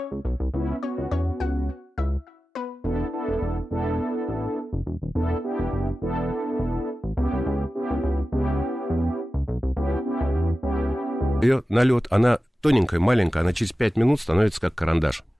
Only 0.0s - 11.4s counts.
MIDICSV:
0, 0, Header, 1, 4, 480
1, 0, Start_track
1, 0, Tempo, 576923
1, 446, Time_signature, 4, 2, 24, 8
1, 9501, End_track
2, 0, Start_track
2, 0, Title_t, "Synth pluck"
2, 0, Program_c, 0, 84
2, 0, Note_on_c, 0, 61, 71
2, 0, Note_on_c, 0, 73, 91
2, 311, Note_off_c, 0, 73, 0
2, 315, Note_off_c, 0, 61, 0
2, 686, Note_on_c, 0, 73, 79
2, 693, Note_on_c, 0, 61, 65
2, 796, Note_off_c, 0, 73, 0
2, 800, Note_off_c, 0, 61, 0
2, 926, Note_on_c, 0, 73, 87
2, 933, Note_on_c, 0, 61, 73
2, 1134, Note_off_c, 0, 73, 0
2, 1138, Note_off_c, 0, 61, 0
2, 1166, Note_on_c, 0, 78, 87
2, 1173, Note_on_c, 0, 66, 69
2, 1276, Note_off_c, 0, 78, 0
2, 1280, Note_off_c, 0, 66, 0
2, 1646, Note_on_c, 0, 76, 75
2, 1653, Note_on_c, 0, 64, 58
2, 1756, Note_off_c, 0, 76, 0
2, 1760, Note_off_c, 0, 64, 0
2, 2126, Note_on_c, 0, 71, 86
2, 2133, Note_on_c, 0, 59, 70
2, 2236, Note_off_c, 0, 71, 0
2, 2240, Note_off_c, 0, 59, 0
2, 9501, End_track
3, 0, Start_track
3, 0, Title_t, "Analog polysynth"
3, 0, Program_c, 1, 90
3, 444, Note_on_c, 1, 59, 89
3, 446, Note_on_c, 1, 61, 87
3, 448, Note_on_c, 1, 64, 104
3, 631, Note_off_c, 1, 59, 0
3, 632, Note_off_c, 1, 61, 0
3, 633, Note_off_c, 1, 64, 0
3, 684, Note_on_c, 1, 59, 77
3, 686, Note_on_c, 1, 61, 67
3, 688, Note_on_c, 1, 66, 79
3, 1415, Note_off_c, 1, 59, 0
3, 1416, Note_off_c, 1, 61, 0
3, 1417, Note_off_c, 1, 66, 0
3, 2364, Note_on_c, 1, 59, 93
3, 2365, Note_on_c, 1, 62, 87
3, 2366, Note_on_c, 1, 64, 87
3, 2368, Note_on_c, 1, 69, 101
3, 2551, Note_off_c, 1, 59, 0
3, 2551, Note_off_c, 1, 62, 0
3, 2552, Note_off_c, 1, 64, 0
3, 2553, Note_off_c, 1, 69, 0
3, 2603, Note_on_c, 1, 59, 92
3, 2604, Note_on_c, 1, 62, 86
3, 2606, Note_on_c, 1, 64, 83
3, 2608, Note_on_c, 1, 69, 100
3, 2976, Note_off_c, 1, 59, 0
3, 2977, Note_off_c, 1, 62, 0
3, 2978, Note_off_c, 1, 64, 0
3, 2979, Note_off_c, 1, 69, 0
3, 3084, Note_on_c, 1, 59, 100
3, 3085, Note_on_c, 1, 62, 90
3, 3086, Note_on_c, 1, 64, 94
3, 3087, Note_on_c, 1, 69, 110
3, 3815, Note_off_c, 1, 59, 0
3, 3816, Note_off_c, 1, 62, 0
3, 3816, Note_off_c, 1, 64, 0
3, 3817, Note_off_c, 1, 69, 0
3, 4284, Note_on_c, 1, 59, 94
3, 4285, Note_on_c, 1, 62, 82
3, 4287, Note_on_c, 1, 64, 85
3, 4288, Note_on_c, 1, 69, 106
3, 4471, Note_off_c, 1, 59, 0
3, 4471, Note_off_c, 1, 62, 0
3, 4472, Note_off_c, 1, 64, 0
3, 4473, Note_off_c, 1, 69, 0
3, 4524, Note_on_c, 1, 59, 88
3, 4525, Note_on_c, 1, 62, 84
3, 4526, Note_on_c, 1, 64, 85
3, 4527, Note_on_c, 1, 67, 101
3, 4896, Note_off_c, 1, 59, 0
3, 4897, Note_off_c, 1, 62, 0
3, 4898, Note_off_c, 1, 64, 0
3, 4898, Note_off_c, 1, 67, 0
3, 5003, Note_on_c, 1, 59, 101
3, 5004, Note_on_c, 1, 62, 93
3, 5006, Note_on_c, 1, 64, 93
3, 5007, Note_on_c, 1, 69, 111
3, 5735, Note_off_c, 1, 59, 0
3, 5735, Note_off_c, 1, 62, 0
3, 5736, Note_off_c, 1, 64, 0
3, 5737, Note_off_c, 1, 69, 0
3, 5964, Note_on_c, 1, 59, 99
3, 5965, Note_on_c, 1, 61, 85
3, 5966, Note_on_c, 1, 64, 86
3, 5968, Note_on_c, 1, 67, 105
3, 6355, Note_off_c, 1, 59, 0
3, 6355, Note_off_c, 1, 61, 0
3, 6356, Note_off_c, 1, 64, 0
3, 6357, Note_off_c, 1, 67, 0
3, 6444, Note_on_c, 1, 59, 96
3, 6445, Note_on_c, 1, 61, 81
3, 6447, Note_on_c, 1, 64, 84
3, 6448, Note_on_c, 1, 67, 104
3, 6817, Note_off_c, 1, 59, 0
3, 6817, Note_off_c, 1, 61, 0
3, 6818, Note_off_c, 1, 64, 0
3, 6819, Note_off_c, 1, 67, 0
3, 6924, Note_on_c, 1, 59, 103
3, 6925, Note_on_c, 1, 61, 94
3, 6926, Note_on_c, 1, 64, 91
3, 6928, Note_on_c, 1, 67, 109
3, 7655, Note_off_c, 1, 59, 0
3, 7656, Note_off_c, 1, 61, 0
3, 7656, Note_off_c, 1, 64, 0
3, 7657, Note_off_c, 1, 67, 0
3, 8124, Note_on_c, 1, 59, 97
3, 8125, Note_on_c, 1, 61, 86
3, 8127, Note_on_c, 1, 64, 84
3, 8128, Note_on_c, 1, 67, 102
3, 8311, Note_off_c, 1, 59, 0
3, 8312, Note_off_c, 1, 61, 0
3, 8312, Note_off_c, 1, 64, 0
3, 8313, Note_off_c, 1, 67, 0
3, 8363, Note_on_c, 1, 59, 92
3, 8365, Note_on_c, 1, 61, 88
3, 8366, Note_on_c, 1, 64, 83
3, 8367, Note_on_c, 1, 67, 100
3, 8736, Note_off_c, 1, 59, 0
3, 8737, Note_off_c, 1, 61, 0
3, 8738, Note_off_c, 1, 64, 0
3, 8738, Note_off_c, 1, 67, 0
3, 8843, Note_on_c, 1, 59, 97
3, 8845, Note_on_c, 1, 61, 91
3, 8846, Note_on_c, 1, 64, 90
3, 8847, Note_on_c, 1, 67, 111
3, 9501, Note_off_c, 1, 59, 0
3, 9501, Note_off_c, 1, 61, 0
3, 9501, Note_off_c, 1, 64, 0
3, 9501, Note_off_c, 1, 67, 0
3, 9501, End_track
4, 0, Start_track
4, 0, Title_t, "Analog synth bass"
4, 0, Program_c, 2, 38
4, 93, Note_on_c, 2, 37, 88
4, 168, Note_off_c, 2, 37, 0
4, 206, Note_on_c, 2, 35, 95
4, 290, Note_off_c, 2, 35, 0
4, 334, Note_on_c, 2, 36, 97
4, 408, Note_off_c, 2, 36, 0
4, 446, Note_on_c, 2, 37, 101
4, 605, Note_off_c, 2, 37, 0
4, 813, Note_on_c, 2, 37, 91
4, 888, Note_off_c, 2, 37, 0
4, 926, Note_on_c, 2, 40, 103
4, 1085, Note_off_c, 2, 40, 0
4, 1166, Note_on_c, 2, 37, 92
4, 1408, Note_off_c, 2, 37, 0
4, 1646, Note_on_c, 2, 37, 100
4, 1804, Note_off_c, 2, 37, 0
4, 2366, Note_on_c, 2, 28, 116
4, 2525, Note_off_c, 2, 28, 0
4, 2733, Note_on_c, 2, 28, 105
4, 2808, Note_off_c, 2, 28, 0
4, 2846, Note_on_c, 2, 28, 95
4, 3005, Note_off_c, 2, 28, 0
4, 3086, Note_on_c, 2, 28, 99
4, 3329, Note_off_c, 2, 28, 0
4, 3566, Note_on_c, 2, 33, 97
4, 3725, Note_off_c, 2, 33, 0
4, 3933, Note_on_c, 2, 30, 88
4, 4008, Note_off_c, 2, 30, 0
4, 4047, Note_on_c, 2, 28, 93
4, 4130, Note_off_c, 2, 28, 0
4, 4174, Note_on_c, 2, 27, 86
4, 4248, Note_off_c, 2, 27, 0
4, 4286, Note_on_c, 2, 28, 103
4, 4445, Note_off_c, 2, 28, 0
4, 4653, Note_on_c, 2, 28, 101
4, 4728, Note_off_c, 2, 28, 0
4, 4766, Note_on_c, 2, 30, 97
4, 4925, Note_off_c, 2, 30, 0
4, 5007, Note_on_c, 2, 28, 93
4, 5249, Note_off_c, 2, 28, 0
4, 5486, Note_on_c, 2, 28, 100
4, 5645, Note_off_c, 2, 28, 0
4, 5853, Note_on_c, 2, 33, 87
4, 5928, Note_off_c, 2, 33, 0
4, 5965, Note_on_c, 2, 37, 113
4, 6050, Note_off_c, 2, 37, 0
4, 6093, Note_on_c, 2, 36, 90
4, 6168, Note_off_c, 2, 36, 0
4, 6206, Note_on_c, 2, 37, 115
4, 6365, Note_off_c, 2, 37, 0
4, 6572, Note_on_c, 2, 37, 105
4, 6647, Note_off_c, 2, 37, 0
4, 6686, Note_on_c, 2, 37, 95
4, 6845, Note_off_c, 2, 37, 0
4, 6925, Note_on_c, 2, 37, 97
4, 7168, Note_off_c, 2, 37, 0
4, 7405, Note_on_c, 2, 40, 96
4, 7564, Note_off_c, 2, 40, 0
4, 7772, Note_on_c, 2, 37, 87
4, 7847, Note_off_c, 2, 37, 0
4, 7885, Note_on_c, 2, 35, 103
4, 7969, Note_off_c, 2, 35, 0
4, 8012, Note_on_c, 2, 36, 88
4, 8087, Note_off_c, 2, 36, 0
4, 8125, Note_on_c, 2, 37, 105
4, 8284, Note_off_c, 2, 37, 0
4, 8493, Note_on_c, 2, 37, 107
4, 8605, Note_on_c, 2, 40, 95
4, 8618, Note_off_c, 2, 37, 0
4, 8764, Note_off_c, 2, 40, 0
4, 8845, Note_on_c, 2, 37, 91
4, 9088, Note_off_c, 2, 37, 0
4, 9325, Note_on_c, 2, 37, 96
4, 9484, Note_off_c, 2, 37, 0
4, 9501, End_track
0, 0, End_of_file